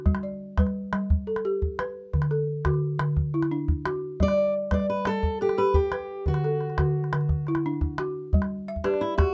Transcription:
0.06 balafon G3, calabash thump, calabash click
0.15 calabash click
0.23 balafon D5
0.58 balafon G3 B4, calabash thump, calabash click
0.67 calabash click
0.93 balafon G3, calabash click
1.10 calabash thump
1.27 balafon A4
1.36 calabash click
1.45 balafon G4
1.62 calabash thump
1.79 balafon B4, calabash click
2.13 balafon D3, calabash thump, calabash click
2.22 calabash click
2.31 balafon A4
2.65 balafon D3 F#4, calabash thump, calabash click
2.74 calabash click
2.99 balafon D3, calabash click
3.17 calabash thump
3.34 balafon E4
3.43 calabash click
3.51 balafon D4
3.68 calabash thump
3.86 balafon F#4, calabash click
4.20 balafon G3, steel-string acoustic guitar D5, calabash thump, calabash click
4.28 calabash click
4.38 balafon D5
4.71 balafon G3 B4, steel-string acoustic guitar D5, calabash thump, calabash click
4.80 calabash click
4.90 steel-string acoustic guitar B4
5.05 balafon G3, steel-string acoustic guitar A4, calabash click
5.23 calabash thump
5.41 steel-string acoustic guitar G4, balafon A4
5.49 calabash click
5.58 balafon G4, steel-string acoustic guitar B4
5.74 steel-string acoustic guitar G4, calabash thump
5.92 balafon B4, calabash click
6.26 balafon D3, steel-string acoustic guitar F#4, calabash thump
6.34 calabash click
6.44 balafon A4
6.61 calabash click
6.70 calabash click
6.78 balafon D3 F#4, calabash thump, calabash click
7.04 calabash click
7.13 balafon D3, calabash click
7.21 calabash click
7.29 calabash thump
7.47 balafon E4, calabash click
7.55 calabash click
7.66 balafon D4
7.81 calabash thump
7.98 balafon F#4, calabash click
8.33 balafon G3, calabash thump
8.42 calabash click
8.68 balafon E5
8.76 calabash thump
8.84 steel-string acoustic guitar D4, balafon G4 B4, calabash click
8.94 calabash click
9.01 steel-string acoustic guitar E4, calabash click
9.18 steel-string acoustic guitar F#4, balafon G4, calabash thump, calabash click

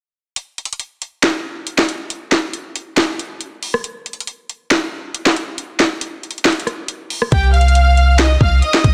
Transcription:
0.36 closed hi-hat
0.58 closed hi-hat
0.65 closed hi-hat
0.73 closed hi-hat
0.80 closed hi-hat
1.02 closed hi-hat
1.23 snare, clap, closed hi-hat
1.67 closed hi-hat
1.78 snare, clap
1.89 closed hi-hat
2.10 closed hi-hat
2.32 snare, clap
2.53 closed hi-hat
2.76 closed hi-hat
2.97 snare, clap, closed hi-hat
3.19 closed hi-hat
3.41 closed hi-hat
3.63 open hi-hat
3.74 cross-stick
3.84 closed hi-hat
4.06 closed hi-hat
4.13 closed hi-hat
4.20 closed hi-hat
4.27 closed hi-hat
4.49 closed hi-hat
4.71 snare, clap, closed hi-hat
5.14 closed hi-hat
5.26 snare, clap
5.36 closed hi-hat
5.58 closed hi-hat
5.80 snare, clap
6.01 closed hi-hat
6.23 closed hi-hat
6.31 closed hi-hat
6.38 closed hi-hat
6.45 snare, clap, closed hi-hat
6.52 closed hi-hat
6.60 closed hi-hat
6.67 cross-stick, closed hi-hat
6.88 closed hi-hat
7.10 open hi-hat
7.22 cross-stick
7.32 808-style bass C2, violin section G4 G5, kick, closed hi-hat
7.54 violin section F5 F6, closed hi-hat
7.61 closed hi-hat
7.68 closed hi-hat
7.75 closed hi-hat
7.97 closed hi-hat
8.18 violin section D#5 D#6, snare, clap, closed hi-hat
8.41 808-style bass C2, violin section F5 F6, kick
8.62 violin section D#5 D#6, closed hi-hat
8.74 snare, clap
8.84 808-style bass C2, kick, closed hi-hat

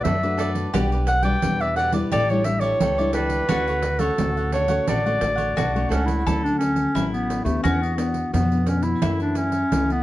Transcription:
Already playing: nylon-string guitar A3 D4 F#4, mandolin F#4
0.04 upright bass F#2, nylon-string guitar F#3, cavaquinho D4 A4 B4 D5, clarinet E5, pandeiro
0.23 nylon-string guitar A3 D4 F#4, cavaquinho A4 B4 D5, pandeiro
0.38 cavaquinho D4 A4 B4 D5, pandeiro
0.55 pandeiro
0.73 upright bass B1, nylon-string guitar B2 G3 D4, cavaquinho F#4 G4 B4 D5, mandolin G4, pandeiro
0.92 cavaquinho G4 B4 D5, pandeiro
1.07 clarinet F#5, muted cavaquinho stroke, pandeiro
1.23 nylon-string guitar G3 D4 F#4, cavaquinho G4 B4 D5, clarinet G5, pandeiro
1.42 upright bass E2, nylon-string guitar B2 G3 D4, pandeiro
1.61 cavaquinho G4 B4 D5, clarinet E5, pandeiro
1.76 cavaquinho F#4 G4 B4 D5, clarinet F#5, pandeiro
1.92 nylon-string guitar G3 D4 E4, cavaquinho G4 B4 D5, pandeiro
2.11 upright bass A1, nylon-string guitar A2, cavaquinho G4 A4 D5 E5, mandolin G4, clarinet D5, pandeiro
2.30 nylon-string guitar G3 D4 E4, cavaquinho A4 D5 E5, clarinet C#5, pandeiro
2.44 nylon-string guitar G3 D4 E4, clarinet E5, muted cavaquinho stroke, pandeiro
2.61 cavaquinho A4 D5 E5, clarinet C#5, pandeiro
2.81 upright bass C#2, nylon-string guitar E3, cavaquinho G4 A4 D5 E5, pandeiro
2.98 nylon-string guitar G3 D4 E4, cavaquinho A4 D5 E5, pandeiro
3.13 cavaquinho G4 A4 D5 E5, clarinet B4, pandeiro
3.30 pandeiro
3.49 upright bass D2, nylon-string guitar D3 A3 C#4 F#4, cavaquinho D4 A4 C#5 F#5, mandolin F#4, pandeiro
3.67 cavaquinho A4 C#5 F#5, pandeiro
3.82 muted cavaquinho stroke, pandeiro
3.99 nylon-string guitar A3 C#4 F#4, clarinet A4, cavaquinho A4 C#5 F#5, pandeiro
4.18 upright bass D2, nylon-string guitar A2 A3 C#4 F#4, pandeiro
4.37 cavaquinho A4 C#5 F#5, pandeiro
4.52 cavaquinho D4 A4 C#5 F#5, clarinet C#5, pandeiro
4.68 nylon-string guitar A3 C#4 F#4, cavaquinho A4 C#5 F#5, pandeiro
4.87 upright bass A1, nylon-string guitar D3, cavaquinho D4 A4 C#5 F#5, clarinet D5, pandeiro
5.05 nylon-string guitar A3 C#4 F#4, cavaquinho A4 C#5 F#5, pandeiro
5.21 upright bass A1, nylon-string guitar A3 F#4, muted cavaquinho stroke, pandeiro
5.36 cavaquinho A4 C#5 F#5, pandeiro
5.56 upright bass B1, nylon-string guitar A2, cavaquinho D4 A4 C#5 F#5, mandolin F#4, pandeiro
5.74 nylon-string guitar A3 C#4 F#4, cavaquinho A4 C#5 F#5, pandeiro
5.89 upright bass C#2, clarinet C#4, cavaquinho D4 A4 C#5 F#5, pandeiro
6.06 clarinet E4, pandeiro
6.26 upright bass D2, nylon-string guitar D3 F#3 A3 C#4, mandolin A4, pandeiro
6.44 clarinet D4, pandeiro
6.58 clarinet C#4, pandeiro
6.76 pandeiro
6.95 upright bass A1, nylon-string guitar A2 F#3 A3 C#4, mandolin E4, pandeiro
7.13 clarinet B3, pandeiro
7.30 pandeiro
7.44 upright bass D2, clarinet A3, nylon-string guitar B3 D4 G4, pandeiro
7.63 upright bass E2, nylon-string guitar E3, clarinet C#4, mandolin F#4, pandeiro
7.82 clarinet B3, pandeiro
7.97 nylon-string guitar B3 D4, clarinet B3, pandeiro
8.14 pandeiro
8.34 upright bass F2, nylon-string guitar B2, clarinet B3, pandeiro
8.52 nylon-string guitar B3 D4, pandeiro
8.67 clarinet C#4, pandeiro
8.83 clarinet E4, pandeiro
9.02 nylon-string guitar F#2 E3 A3 C#4, upright bass F#2, mandolin E4, pandeiro
9.20 clarinet D4, pandeiro
9.36 clarinet C#4, pandeiro
9.52 pandeiro
9.72 upright bass C#2, nylon-string guitar C#3 E3 A3 C#4, pandeiro
9.90 clarinet B3, pandeiro

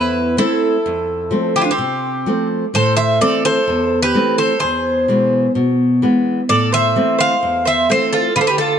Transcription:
Already playing: nylon-string guitar E2, mandolin E4, bouzouki B4
0.37 nylon-string guitar A3 C4 E4, mandolin E4, bouzouki A4
0.86 nylon-string guitar F2
1.31 nylon-string guitar F3 A3 C4
1.56 mandolin E4, bouzouki G4
1.61 mandolin D4, bouzouki F4
1.71 mandolin C4, bouzouki G4
1.78 nylon-string guitar C3
2.26 nylon-string guitar F3 A3 C4
2.74 nylon-string guitar A2, mandolin A4, bouzouki C5
2.97 mandolin C5, bouzouki E5
3.21 nylon-string guitar E3 A3 C4, mandolin A4, bouzouki D5
3.45 mandolin A4, bouzouki C5
3.68 nylon-string guitar E2
4.03 mandolin G4, bouzouki B4
4.14 nylon-string guitar E3 A3 C4
4.38 mandolin A4, bouzouki C5
4.59 nylon-string guitar E2, mandolin G#4, bouzouki C5
5.08 nylon-string guitar B2 E3 G#3
5.55 nylon-string guitar B2
6.02 nylon-string guitar E3 G#3 B3
6.49 nylon-string guitar A2, mandolin A4, bouzouki D5
6.72 mandolin C5, bouzouki E5
6.96 nylon-string guitar E3 A3 C4
7.19 mandolin C5, bouzouki F5
7.43 nylon-string guitar E2
7.65 mandolin C5, bouzouki E5
7.89 nylon-string guitar E3 A3 C4, mandolin A4, bouzouki C5
8.13 mandolin F4, bouzouki A4
8.36 nylon-string guitar D3, mandolin F4, bouzouki B4
8.41 mandolin A4, bouzouki C5
8.47 mandolin G4, bouzouki B4
8.58 mandolin F4, bouzouki A4

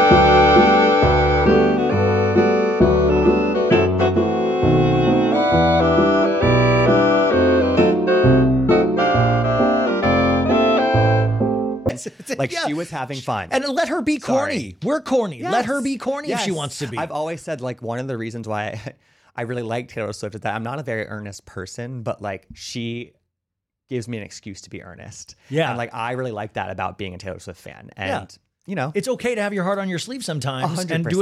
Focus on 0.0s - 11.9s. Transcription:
Already playing: saxophone section D4 A4 B4 G5
0.11 grand piano D2 F#3
0.56 grand piano G3 A3 B3 F#4
1.02 grand piano D2
1.46 saxophone section D3 A3 B3 G4, grand piano G3 A3 B3 F#4
1.76 saxophone section D3 A3 B3 F#4
1.90 grand piano G2, saxophone section B3 F#4 A4 D5
2.35 grand piano G3 A3 B3 F#4, saxophone section B3 F#4 A4 D5
2.80 grand piano D2 F#3, saxophone section A3 D4 F#4 B4
3.09 saxophone section F#3 B3 D4 A4
3.22 saxophone section F#3 B3 D4 G4 A4, grand piano G3 A3 B3 F#4
3.54 saxophone section A3 D4 F#4 B4
3.70 grand piano F#2 F#3, saxophone section F#3 C4 E4 A4
3.99 saxophone section E3 A3 C4 F#4
4.14 saxophone section E3 A3 C4 F#4, grand piano A3 E4 F#4
4.62 grand piano B1 D#3
5.07 grand piano A3 B3 C4 D#4
5.33 saxophone section E4 B4 D5 F#5
5.52 grand piano E2 E3
5.79 saxophone section D4 G4 B4 E5
5.97 grand piano G3 D4 E4
6.24 saxophone section G3 D4 E4 B4
6.41 grand piano B1 B2, saxophone section B3 E4 G4 D5
6.85 grand piano G3 D4 E4, saxophone section D4 G4 B4 E5
7.30 grand piano F2, saxophone section A3 D#4 F#4 C5
7.60 saxophone section G3 C4 D#4 B4
7.76 saxophone section F#3 C4 D#4 A4, grand piano F#3 A3 D#4 F4
8.07 saxophone section A3 D#4 F#4 C5
8.23 grand piano C2 C3
8.69 grand piano F#3 A3 D#4 F4, saxophone section C4 F#4 A4 D#5
8.97 saxophone section D4 G4 C5 F5
9.14 grand piano A#1
9.43 saxophone section D4 G4 C5 E5
9.59 grand piano A#3 C4 D4 G4
9.87 saxophone section G3 D4 F4 A#4
10.01 grand piano F1, saxophone section C4 F4 G4 D5
10.45 grand piano A#3 C4, saxophone section C4 F4 A4 D#5 E5
10.49 grand piano D4 G4
10.78 saxophone section E4 A4 C5 G5
10.94 grand piano A1
11.40 grand piano A3 C4 G4
11.86 grand piano G#2 C4

